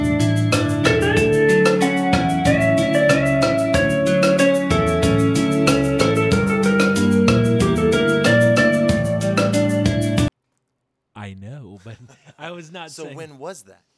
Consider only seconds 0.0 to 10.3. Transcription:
Already playing: E1 A2 G3 D4 E4
0.04 shaker
0.19 A1 E4, closed hi-hat, shaker
0.36 shaker
0.52 G1 D4, cross-stick, closed hi-hat, shaker
0.69 shaker
0.84 E1 E4 A4, cross-stick, closed hi-hat, shaker
1.01 A4, shaker
1.17 D2, kick, closed hi-hat, shaker
1.33 shaker
1.49 F#3, closed hi-hat, shaker
1.66 cross-stick, shaker
1.81 C#4 F#5, closed hi-hat, shaker
1.97 shaker
2.13 E2 E4, kick, cross-stick, closed hi-hat, shaker
2.29 shaker
2.45 A1 C#4 E5, kick, closed hi-hat, shaker
2.61 shaker
2.78 D2 E4, closed hi-hat, shaker
2.94 D5, shaker
3.09 C#2 C#4 E5, cross-stick, closed hi-hat, shaker
3.26 shaker
3.42 A1 E4, cross-stick, closed hi-hat, shaker
3.58 shaker
3.74 D2 C#5, kick, closed hi-hat, shaker
3.90 shaker
4.06 F#3, closed hi-hat, shaker
4.23 cross-stick, shaker
4.39 C#4 C#5, closed hi-hat, shaker
4.54 shaker
4.71 E2 E4 A4, kick, closed hi-hat, shaker
4.87 shaker
5.02 A1 C#4, kick, closed hi-hat, shaker
5.19 shaker
5.35 D2 E4, closed hi-hat, shaker
5.51 shaker
5.67 C#2 C#4, cross-stick, closed hi-hat, shaker
5.84 shaker
5.99 A1 E4 A4, cross-stick, closed hi-hat, shaker
6.16 A4, shaker
6.31 G1 G2 A#4, kick, closed hi-hat, shaker
6.47 A4, shaker
6.63 G3 A#4, closed hi-hat, shaker
6.80 cross-stick, shaker
6.96 G2 A#3, closed hi-hat, shaker
7.11 shaker
7.28 A#1 E4, kick, cross-stick, closed hi-hat, shaker
7.44 shaker
7.60 E2 A#3 G4, kick, closed hi-hat, shaker
7.76 A4, shaker
7.92 D2 E4 A#4, closed hi-hat, shaker
8.08 shaker
8.24 A#1 A#3 D5, cross-stick, closed hi-hat, shaker
8.41 shaker
8.56 D2 E4 D5, cross-stick, closed hi-hat, shaker
8.73 shaker
8.89 A1 A2, kick, closed hi-hat, shaker
9.05 shaker
9.21 G3, closed hi-hat, shaker
9.37 cross-stick, shaker
9.53 D4, closed hi-hat, shaker
9.69 shaker
9.86 B1 E4, kick, closed hi-hat, shaker
10.02 shaker
10.18 E1 D4, kick, closed hi-hat, shaker

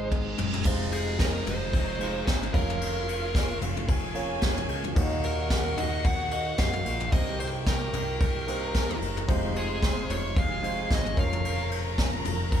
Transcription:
Already playing: G#1 G#2 C3 D#3 G#3 D#4 G#4 C5, reverse cymbal
0.11 kick, high tom
0.38 F#1, mid tom
0.53 floor tom
0.65 F1 C3 G#3 D#4 F4 C5 D#5, kick, crash, downlifter
0.92 G#4, ride
1.19 A#4, kick, snare, ride
1.46 F1 C5, floor tom, ride
1.73 kick, ride
1.99 G#3 D#4 F4 C5, ride
2.26 G#1 C5, kick, snare, ride
2.43 floor tom
2.53 F1 F3 A#3 C#4 F4 A#4 C#5 F5, kick, crash
2.70 floor tom
2.81 ride
3.08 ride
3.35 kick, snare, ride
3.62 F1, floor tom, ride
3.77 floor tom
3.88 G#4 G#5, kick, ride
4.14 A#3 C#4 F4 C#5, ride
4.41 F1, kick, snare, ride
4.57 floor tom
4.69 C#2, ride
4.84 floor tom
4.95 D#2 A#2 A#3 D#4 F#4 C#5 F#5, kick, ride
5.03 D#5
5.23 A#4, ride
5.50 kick, snare, ride
5.77 D#2 D#5, floor tom, ride
6.05 F#5, kick, ride
6.31 A#3 D#4 F#4 D#5 F#5, ride
6.58 F#2 F5, kick, snare, ride
6.73 floor tom
6.85 A#1, ride
7.00 floor tom
7.11 C2 G2 A#3 D#4 G4 C5 D#5 G5, kick, ride
7.40 C5, ride
7.66 A#4, kick, snare, ride
7.93 C2, floor tom, ride
8.21 kick, ride
8.47 A#3 D#4 G4 A#4 C5 A#5, ride
8.74 D#2, kick, snare, ride
8.90 floor tom
9.01 F#1, ride
9.17 floor tom
9.27 F1 C3 F3 F#3 G#3 D#4 F4 C5 C6, kick, ride
9.34 G#3
9.56 G#4, ride
9.83 kick, snare, ride
10.09 F1 C#5, floor tom, ride
10.37 G#4 F5 G#5, kick, ride
10.62 G#3 D#4 F4 C5, ride
10.90 G#1 D#5, kick, snare, ride
11.06 floor tom
11.16 F1 A#2 C#3 F3 A#3 C#4 F4 A#4 C#5 F5 A#5, kick, ride
11.33 floor tom
11.45 ride
11.71 ride
11.98 kick, snare, ride
12.25 F1, floor tom, ride
12.52 kick, ride

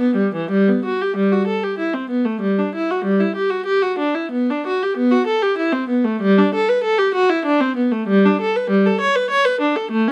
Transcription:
0.00 B3
0.16 G3
0.35 E3
0.51 G3
0.69 B3
0.85 F#4
1.01 G4
1.16 G3
1.32 F#4
1.47 A4
1.64 G4
1.78 E4
1.94 C4
2.10 B3
2.25 A3
2.41 G3
2.59 D4
2.75 E4
2.91 F#4
3.05 G3
3.20 E4
3.36 G4
3.50 F#4
3.66 G4
3.82 F#4
3.99 D4
4.15 E4
4.31 B3
4.50 D4
4.67 F#4
4.83 G4
4.97 B3
5.11 F#4
5.27 A4
5.42 G4
5.58 E4
5.73 C4
5.89 B3
6.05 A3
6.21 G3
6.38 D4
6.55 A4
6.69 B4
6.84 A4
6.98 G4
7.14 F#4
7.30 E4
7.45 D4
7.61 C4
7.76 B3
7.92 A3
8.08 G3
8.25 D4
8.41 A4
8.56 B4
8.70 G3
8.86 A4
9.00 C#5
9.16 B4
9.30 C#5
9.45 B4
9.61 D4
9.76 A4
9.91 A3
10.08 C#4

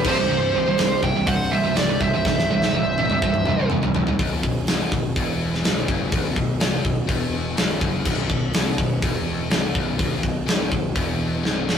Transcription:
0.04 C1 C2 G2 C3 G4 C5, kick, crash
0.17 C2 G2
0.27 C1 C2 G2
0.54 C1 C2 G2
0.66 C2 G2
0.78 C1 C2 G2, snare, open hi-hat
1.03 C1 C2 G2 G5, kick
1.08 E5
1.15 C2 G2
1.27 C1 C2 G2 C5 F#5, kick, open hi-hat
1.52 C1 C2 G2 C5 E5
1.67 C2 G2
1.75 C1 C2 D5, snare, open hi-hat
1.80 C2 G2 G4
1.90 C2 G2
2.01 C1 C2 G2 E5, kick
2.05 C5
2.14 C2 G2
2.25 C1 C2 G2, kick, snare
2.38 snare
2.51 C2 G2
2.62 C2 G2, snare
2.73 C1 C2 G2, high tom
2.98 C2 G2, high tom
3.10 C2 G2, mid tom
3.22 C1 C2 G2, kick
3.34 mid tom
3.45 C1 C2 G2, mid tom
3.58 C2 G2
3.70 C1 C2 G2, mid tom
3.82 C2 G2, floor tom
3.95 C1 C2 G2, floor tom
4.07 C2 G2, floor tom
4.19 B0 B1, kick, open hi-hat
4.43 B0 B1, kick
4.67 C1 C2, snare, open hi-hat
4.92 B0 B1, kick
5.16 E1 E2, kick, open hi-hat
5.54 snare
5.64 B0 B1, snare, open hi-hat
5.88 F#1 F#2, kick
6.12 B0 B1, kick, open hi-hat
6.36 B0 B1, kick
6.60 C1 C2, snare, open hi-hat
6.84 B0 B1, kick
7.07 E1 E2, kick, open hi-hat
7.57 B0 B1, snare, open hi-hat
7.81 F#1 F#2, kick
8.05 B0 B1, kick, crash
8.30 B0 B1, kick
8.54 C1 C2, snare, open hi-hat
8.78 B0 B1, kick
9.02 E1 E2, kick, open hi-hat
9.50 C1 C2, snare, open hi-hat
9.75 B0 B1, kick
9.99 B0 B1, kick, open hi-hat
10.23 B0 B1, kick
10.46 C1 C2, snare, open hi-hat
10.72 B0 B1, kick
10.95 E1 E2, kick, open hi-hat
11.43 C1 C2, snare
11.68 B0 B1, snare

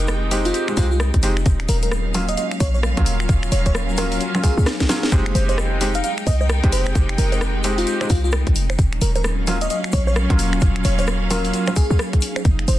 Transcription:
Already playing: F1 G#3 C4 D#4 G4 A#4 G5
0.08 cross-stick, shaker
0.31 G#3 C4 D#4 G4, open hi-hat, shaker
0.45 F4, open hi-hat, shaker
0.54 closed hi-hat, shaker
0.68 G#3 C4 D#4 G4, finger snap, shaker
0.77 C2 G#3 C4 D#4 F4 G4, kick, open hi-hat, shaker
0.91 F4, shaker
1.00 cross-stick, shaker
1.14 G#1, kick, closed hi-hat
1.23 F1 G#3 C4 D#4 G4, open hi-hat, shaker
1.37 finger snap, shaker
1.46 D#1 F#3 A#3 C#4 F4, kick, closed hi-hat, shaker
1.60 finger snap, closed hi-hat
1.67 D#1 A#4 F5, open hi-hat, shaker
1.75 F#3
1.82 A#4, closed hi-hat, shaker
1.92 cross-stick, shaker
2.14 F#3 A#3 C#4 F4, open hi-hat, shaker
2.29 D#5, closed hi-hat, shaker
2.37 D#5, closed hi-hat, shaker
2.52 finger snap, shaker
2.60 A#1 C#5, kick, open hi-hat, shaker
2.74 C#5, shaker
2.83 cross-stick, shaker
2.97 F#1 F#3 A#3 C#4 F4, kick, closed hi-hat
3.06 D#1, open hi-hat, shaker
3.20 finger snap, shaker
3.29 D#1, kick, closed hi-hat, shaker
3.43 finger snap, closed hi-hat, shaker
3.52 D#1 C#5, open hi-hat, shaker
3.66 C#5, kick, closed hi-hat, shaker
3.75 cross-stick, shaker
3.89 shaker
3.97 F#3 A#3 C#4 F4 A#4, open hi-hat, shaker
4.12 open hi-hat, shaker
4.20 closed hi-hat, shaker
4.35 F#3 A#3 C#4 F4, finger snap, shaker
4.44 F#3 A#3 C#4 F4 G#4, kick, open hi-hat, shaker
4.57 C#2, shaker
4.66 cross-stick, snare, shaker
4.80 kick, snare, closed hi-hat, shaker
4.89 F#3 A#3 C#4 F4, snare, open hi-hat, shaker
5.03 snare, closed hi-hat, shaker
5.12 F1 G#3 C4 D#4 G4, kick, closed hi-hat, shaker
5.26 finger snap, closed hi-hat
5.35 F1 C5, open hi-hat, shaker
5.45 G#3 C5, closed hi-hat, high bongo
5.50 shaker
5.58 G5, cross-stick, shaker
5.81 G#3 C4 D#4 G4, open hi-hat, shaker
5.94 F5, closed hi-hat, shaker
6.04 F5, closed hi-hat, shaker
6.18 finger snap, shaker
6.27 C2 D#5, kick, open hi-hat, high bongo, shaker
6.41 D#5, high bongo, shaker
6.49 cross-stick, shaker
6.64 G#1 G#3 C4 D#4 G4, kick, closed hi-hat
6.72 F1 C5, open hi-hat, shaker
6.86 finger snap, shaker
6.95 F1, kick, closed hi-hat, shaker
7.09 finger snap, closed hi-hat
7.18 F1 A#4, open hi-hat, shaker
7.32 closed hi-hat, high bongo, shaker
7.41 cross-stick, shaker
7.64 G#3 C4 D#4 G4, open hi-hat, shaker
7.78 F4, open hi-hat, shaker
7.87 closed hi-hat, shaker
8.01 G#3 C4 D#4 G4, finger snap, high bongo, shaker
8.10 C2 F4, kick, open hi-hat, shaker
8.24 F4, shaker
8.31 cross-stick, shaker
8.47 G#1, kick, closed hi-hat
8.56 F1, open hi-hat, shaker
8.70 finger snap, high bongo, shaker
8.79 D#1 F#3 A#3 C#4 F4, kick, closed hi-hat, shaker
8.93 F#3, finger snap, closed hi-hat
9.01 D#1 A#4, open hi-hat, shaker
9.16 A#4, closed hi-hat, high bongo, shaker
9.24 cross-stick, shaker
9.29 F5
9.47 F#3 A#3 C#4 F4, open hi-hat, shaker
9.61 D#5, closed hi-hat, shaker
9.70 D#5, closed hi-hat, shaker
9.84 finger snap, shaker
9.92 A#1 C#5, kick, open hi-hat, high bongo, shaker
10.07 C#5, high bongo, shaker
10.16 cross-stick, shaker
10.30 F#1 F#3 A#3 C#4 F4, kick, closed hi-hat
10.39 D#1, open hi-hat, shaker
10.53 finger snap, shaker
10.61 D#1 D#4, kick, closed hi-hat, shaker
10.76 finger snap, closed hi-hat
10.84 D#1 C#5, open hi-hat, shaker
10.99 C#5, closed hi-hat, high bongo, shaker
11.07 cross-stick, shaker
11.31 F#3 A#3 C#4 F4 A#4, open hi-hat, shaker
11.45 open hi-hat, shaker
11.54 closed hi-hat, shaker
11.67 F#3 A#3 C#4 F4, finger snap, high bongo, shaker
11.76 G#4, kick, open hi-hat, shaker
11.90 C#2, shaker
11.99 cross-stick, shaker
12.13 kick, closed hi-hat
12.21 open hi-hat, shaker
12.36 finger snap, high bongo, shaker
12.45 F1 G#3 C4 D#4 G4, kick, closed hi-hat, shaker
12.59 finger snap, closed hi-hat
12.68 F1 G#3 C5, open hi-hat, shaker

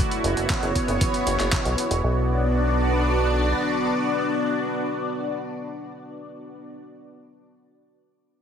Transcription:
Already playing: E4 F#4
0.00 B3 C#5
0.11 closed hi-hat
0.24 F#1, closed hi-hat
0.37 F#1, closed hi-hat
0.50 kick, clap, closed hi-hat
0.63 F#1, closed hi-hat
0.75 kick, closed hi-hat
0.88 F#1, closed hi-hat
1.01 kick, closed hi-hat
1.14 closed hi-hat
1.27 F#1, closed hi-hat
1.40 F#1, clap, closed hi-hat
1.52 kick, clap, closed hi-hat
1.65 B1, closed hi-hat
1.78 closed hi-hat
1.91 E1, closed hi-hat
2.03 B1 B3 D4 F#4 D5

